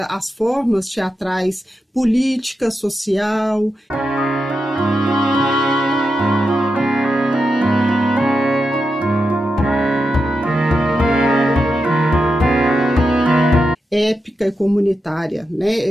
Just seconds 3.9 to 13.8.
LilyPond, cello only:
\new Staff \with { instrumentName = "Cello" } { \clef bass \time 5/8 \key des \mixolydian \tempo 4 = 106 des4. aes,4 | des4. aes,4 | des4. aes,4 | des4. aes,4 |
des4. ees4 | des4. ees4 | des4. ees4 | }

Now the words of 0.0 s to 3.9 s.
as formas teatrais política, social,